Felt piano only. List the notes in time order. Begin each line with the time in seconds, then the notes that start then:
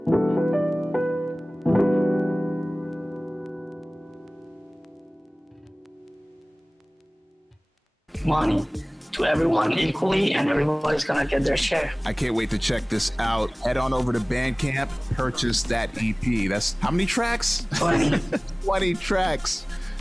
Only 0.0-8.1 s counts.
Already playing: G3 A3 B3 D4 F#4
0.06 E3 G3 B3
0.12 D4 F#4
1.65 E3 G3
1.72 B3 D4
1.79 F#4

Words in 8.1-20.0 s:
money to everyone equally, and everybody's gonna get their share. I can't wait to check this out. Head on over to Bandcamp, purchase that EP. That's how many tracks? 20. 20 tracks.